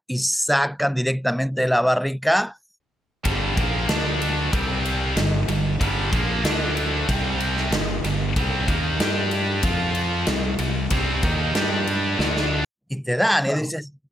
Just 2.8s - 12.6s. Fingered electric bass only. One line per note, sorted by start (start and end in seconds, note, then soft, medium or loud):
3.26 3.55 G1 medium
3.58 3.87 A#1 medium
3.88 4.49 D2 medium
4.53 5.13 C2 medium
5.16 5.46 G1 medium
5.48 5.78 G1 medium
5.81 6.11 G1 medium
6.13 6.43 A#1 loud
6.44 7.04 D2 loud
7.09 7.69 C2 medium
7.71 8.01 G1 medium
8.03 8.34 G1 medium
8.37 8.66 C2 medium
8.68 8.98 D#2 medium
9.00 9.60 G2 loud
9.64 10.24 F2 medium
10.27 10.57 C2 medium
10.59 10.89 C2 medium
10.91 11.21 C2 medium
11.23 11.53 D#2 loud
11.54 12.14 G2 loud
12.19 12.65 D2 medium